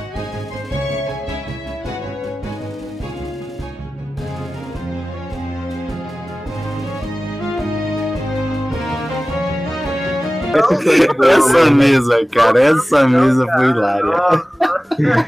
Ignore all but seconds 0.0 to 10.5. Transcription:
Already playing: F#4 D#5 F#5
0.13 G#1 G#2 G#3 D#4 G#4 C5 G#5, concert bass drum, snare
0.34 G#1 G#2 G#3 D#4 C5 G#5
0.50 G#1 G#2 G#3 D#4 C5 G#5 C6
0.69 C#2 C#3 G#3 E4 C#5 E5 G#5 C#6, concert bass drum, snare
0.89 C#2 C#3 G#3 E4 C#5 G#5, snare
1.07 C#2 C#3 G#3 E4 G#4 C#5 G#5, snare
1.25 C#2 C#3 G#3 E4 C#5 E5 G#5, concert bass drum, snare
1.45 C#2 C#3 G#3 E4 C#5 E5 G#5, snare
1.65 C#2 C#3 G#3 E4 C#5 G#5, snare
1.83 G#1 G#2 G#3 F#4 B4 F#5 G#5, concert bass drum, snare
2.00 G#1 C#5
2.05 G#2 G#3 C#4 F#4 B4 G#5
2.23 G#1 G#2 G#3 F#4 B4 G#5, snare
2.41 G#1 G#2 G#3 D#4 F#4 B4 C#5 D#5 G#5, concert bass drum, snare
2.61 G#1 G#2 G#3 F#4 B4 G#5
2.80 G#1 G#2 G#3 F#4 B4 G#5
2.99 C#2 C#3 G#3 F4 G#4 C#5 F5 G#5, concert bass drum, snare
3.09 C#3
3.16 C#2 C#3
3.21 C#3 G#3 G#4 C#5 G#5
3.32 C#3
3.39 C#2 C#3 G#3 G#4 C#5 G#5
3.47 C#3
3.56 C#2 C#3 D#4, concert bass drum, snare
3.61 C#3 C#5 G#5
3.69 C#3
3.77 C#2 C#3 C#4 C#5 G#5
3.85 C#3
3.93 C#3
3.98 C#2 C#3 B3 C#5 G#5
4.07 C#3
4.17 F2 C3 G#3 C4 G#4 F5 G#5, concert bass drum, snare, crash
4.36 F4 C5 F5
4.55 C#3 A#3 C4 G#4 A#4 F5 G#5
4.74 F2 F3 C4 F4 C5 F5, concert bass drum, snare
4.92 C4 G#4 F5 G#5
5.12 F3 C#4 F4 C5 C#5 F5
5.31 F2 F3 C4 G#4 C5 F5 G#5, concert bass drum, snare
5.49 F4 C5 F5
5.68 C4 G#4 F5 G#5, snare
5.87 F2 C3 G#3 F4 G#4 C5 F5, concert bass drum, snare
6.07 C4 G#4 F5 G#5, snare
6.27 F4 C5 F5, snare
6.44 G#1 D#3 C4 D#4 G#4 C5 D#5 G#5, concert bass drum, snare
6.63 D#4 G#4 C5 C6
6.82 F3 C#4 D#4 G#4 C#5 D#5 G#5
7.00 G#1 G#3 D#4 G#4 C5 D#5 C6, concert bass drum, snare
7.20 D#4 G#4 D#5 G#5
7.39 G#3 D#4 F4 G#4 C5 F5 C6
7.58 G#1 G#3 D#4 G#4 D#5 G#5, concert bass drum, snare
7.77 D#4 G#4 C5 C6
7.95 D#4 G#4 D#5 G#5, snare
8.13 G#1 D#3 C4 D#4 G#4 C5 C6, concert bass drum, snare
8.32 D#4 G#4 D#5 G#5, snare
8.52 D#4 G#4 C5 C6, snare
8.69 D#2 D#3 A#3 F#4 A#4 D#5 F5, concert bass drum, snare, crash
8.90 D#2 F#4 A#4 D#5 F5
9.07 D#2 D#3 C4 F#4 A#4 C5 D#5 F5
9.25 D#2 F3 C#4 C#5 D#5 F5, concert bass drum, snare
9.29 F#4 A#4
9.46 D#2 F#4 A#4 D#5 F5
9.64 D#2 F#3 D#4 F#4 A#4 D#5 F5
9.84 D#2 F3 C#4 F#4 A#4 C#5 D#5 F5, concert bass drum, snare
10.04 D#2 F#4 A#4 D#5 F5
10.22 D#2 F#3 D#4 F#4 A#4 D#5 F5, snare
10.40 D#2 A#3 F4 F#4 A#4 D#5 F5, concert bass drum, snare

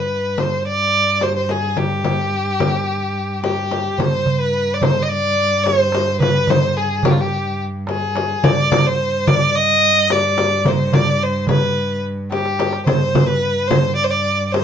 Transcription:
Already playing: G2 B4
0.38 C5, frame drum
0.67 D5
1.21 C5, frame drum
1.36 C5
1.49 G#4, frame drum
1.77 G4, frame drum
2.04 frame drum
2.60 frame drum
3.43 G4, frame drum
3.71 frame drum
3.97 G2 C5, darbuka dum, frame drum
4.26 darbuka dum
4.40 B4
4.55 darbuka ka
4.73 D5
4.81 C5, darbuka dum, frame drum
5.02 D#5
5.08 D5
5.37 darbuka ka
5.64 C5, darbuka tek, frame drum
5.92 darbuka tek, frame drum
6.20 B4, darbuka dum, frame drum
6.34 darbuka ka
6.47 C5, darbuka dum, frame drum
6.61 darbuka ka
6.75 G#4, darbuka ka
7.03 G4, darbuka dum, frame drum
7.11 F4
7.21 G4
7.59 darbuka ka
7.87 G#4, darbuka tek, frame drum
8.02 darbuka ka
8.15 darbuka tek, frame drum
8.43 G2 D5, darbuka dum, frame drum
8.58 darbuka ka
8.72 frame drum, darbuka dum
8.86 C5
9.00 darbuka ka
9.27 D5, darbuka dum, frame drum
9.55 D#5
9.69 darbuka ka
9.83 darbuka ka
10.10 D5, darbuka tek, frame drum
10.38 darbuka tek, frame drum
10.65 C5, darbuka dum, frame drum
10.79 darbuka ka
10.92 D5, darbuka dum, frame drum
11.06 darbuka ka
11.22 C5
11.47 B4, darbuka dum, frame drum
11.75 darbuka ka
11.88 darbuka ka
12.03 darbuka ka
12.17 darbuka ka
12.31 G4, darbuka tek, frame drum
12.45 darbuka ka
12.59 darbuka tek, frame drum
12.73 darbuka ka
12.86 G2 C5, darbuka dum, frame drum
13.02 darbuka ka
13.15 darbuka dum, frame drum
13.21 C5
13.27 B4, darbuka ka
13.43 darbuka ka
13.67 C5, frame drum, darbuka dum
13.95 D5
14.04 C5
14.10 D5, darbuka ka
14.27 darbuka ka
14.47 D5
14.52 C5, darbuka tek, frame drum

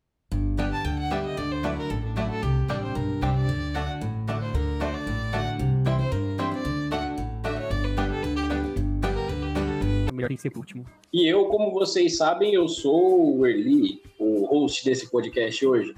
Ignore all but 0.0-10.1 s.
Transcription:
0.32 G1 G2
0.57 D3 G3 B3 D4 G4 D5 G5
0.72 A5
0.84 D2 D3 G5
0.99 F#5
1.10 D3 G3 B3 D4 G4 D5 E5 G5
1.25 D#5
1.37 D2 D3 D5
1.52 C5
1.63 F#3 A3 D4 E4 B4 D5 F#5
1.78 A#4
1.90 A1 A2 A4
2.04 D4
2.16 F#3 A3 D4 E4 F#4 D5 F#5
2.30 A4
2.42 C2 C3 G4
2.68 A1 G3 C4 D4 G4 D5 G5
2.83 C5
2.95 B1 G2 A#4
3.21 C2 G3 C4 D4 G4 C5 D5 G5
3.36 D5
3.48 D2 D3
3.74 D3 A3 D4 F#4 D5 F#5
4.01 A1 A2
4.27 D3 A3 D4 F#4 D5 F#5
4.42 C5
4.54 D2 D3 A#4
4.80 D3 A3 D4 F#4 C5 D5 F#5
4.94 D5
5.06 A1 A2
5.32 D3 A3 D4 F#4 D5 F#5
5.59 C2 C3
5.85 E3 G3 C4 E4 C5 G5
5.99 C4 E4 C5
6.12 G2 A#4
6.38 E3 G3 C4 E4 C5 G5
6.51 C4 E4 D5
6.65 D2 D3
6.91 D3 A3 D4 F#4 D5 F#5
7.17 A1 A2
7.44 D3 A3 D4 F#4 D5 E5 F#5
7.58 C#5
7.70 G1 G2 D5
7.84 B4
7.97 D3 G3 B3 D4 G4 D5 G5
8.11 A4
8.23 D2 D3 B4
8.36 G4
8.49 D3 G3 B3 D4 G4 D5 G5
8.64 B3 G4
8.76 G1 G2
9.02 D3 G3 B3 D4 G4 D5 G5
9.16 A#4
9.28 D2 D3 B4
9.42 G4
9.55 D3 G3 B3 D4 F#4 G4 D5 G5
9.68 A4
9.81 G1 G2 B4

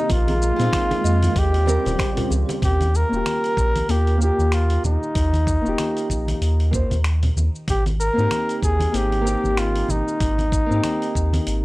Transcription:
Already playing: A#3 D#4
0.09 A#1 D#3 G#3 F4, kick, open hi-hat, muted conga, shaker
0.28 G#4, open hi-hat, high conga
0.42 shaker
0.56 A#2 G#3 C4, open hi-hat, muted conga
0.60 D#4 F4, shaker
0.73 G#4, finger snap, kick, open hi-hat, high conga, shaker
0.91 A#4, open hi-hat, muted conga
1.04 F2 D#5, shaker
1.23 open hi-hat, high conga, shaker
1.36 D#2 C#3 G3 C4 G4, kick, open hi-hat, muted conga, shaker
1.54 open hi-hat
1.66 G3 C4 C#4 A#4, muted conga, shaker
1.86 D#1 C5, open hi-hat, high conga, low conga, shaker
1.99 C5, finger snap, kick, open hi-hat, shaker
2.17 A#4, open hi-hat, muted conga, low conga
2.30 C#2 G4, high conga, shaker
2.49 G4, open hi-hat, muted conga, shaker
2.62 D#2 G4, kick, open hi-hat, low conga, shaker
2.81 open hi-hat, high conga, shaker
2.95 A#4, shaker
3.09 D#1 A#3 C#4
3.13 F4 G4, shaker
3.26 finger snap, open hi-hat, high conga, shaker
3.44 open hi-hat, shaker
3.57 A#1, kick, shaker
3.76 open hi-hat, high conga, shaker
3.88 D#2 A#3 C#4 F4 G4 A#4, open hi-hat, shaker
4.07 open hi-hat
4.17 A#3 C#4
4.21 F4 G4, shaker
4.38 D#2, high conga, shaker
4.52 F4, finger snap, open hi-hat, shaker
4.70 open hi-hat
4.84 D#2 D#4, high conga, low conga, shaker
5.03 shaker
5.15 D#2, kick, open hi-hat, shaker
5.33 open hi-hat, high conga, shaker
5.47 kick, shaker
5.61 D#1 A#3 C#4
5.66 F4 G4, shaker
5.78 finger snap, open hi-hat, high conga, shaker
5.97 open hi-hat, shaker
6.10 A#1, kick, shaker
6.28 open hi-hat, high conga, shaker
6.41 D#2, open hi-hat, shaker
6.60 open hi-hat
6.71 A#3 C#4 F4 C5, kick, shaker
6.90 D#2, open hi-hat, high conga, low conga, shaker
7.04 finger snap, open hi-hat, shaker
7.23 open hi-hat, low conga
7.36 D#2, high conga, shaker
7.55 shaker
7.68 G#1 G4, kick, open hi-hat, low conga, shaker
7.86 open hi-hat, high conga, shaker
8.00 A#4, shaker
8.13 A#3 C4
8.18 G#2 D#4 G4, shaker
8.31 finger snap, open hi-hat, high conga, shaker
8.49 open hi-hat, shaker
8.62 D#2 G#4, kick, shaker
8.80 open hi-hat, high conga, shaker
8.92 G#1 A#3 C4 D#4 G#4, open hi-hat, shaker
8.96 G4
9.12 open hi-hat
9.21 A#3 C4
9.26 D#4 G4, shaker
9.44 G#1, high conga, shaker
9.57 F4, finger snap, open hi-hat, shaker
9.76 open hi-hat
9.88 G#1 D#4, high conga, low conga, shaker
10.08 shaker
10.20 G#1, kick, open hi-hat, shaker
10.38 open hi-hat, high conga, shaker
10.52 kick, shaker
10.66 A#3 C4
10.70 G#2 D#4 G4, shaker
10.84 finger snap, open hi-hat, high conga, shaker
11.02 open hi-hat, shaker
11.15 D#2, kick, shaker
11.33 open hi-hat, high conga, shaker
11.47 G#1, open hi-hat, shaker

